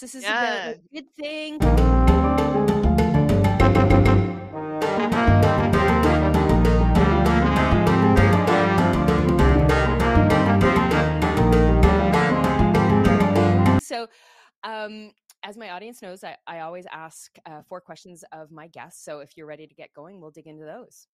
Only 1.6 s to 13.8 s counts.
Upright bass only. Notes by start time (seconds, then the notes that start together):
1.62 A#1
2.07 D2
2.83 D2
3.29 G1
3.60 G1
3.75 G1
3.90 G1
4.05 G1
5.27 G2
5.73 D#2
6.49 A#1
6.95 D2
7.71 G#2
8.17 G2
8.93 D2
9.39 C2
10.15 G2
10.61 D#2
11.37 A#1
11.82 D2
12.59 G#2
13.05 G2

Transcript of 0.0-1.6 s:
This is Yeah. a good thing.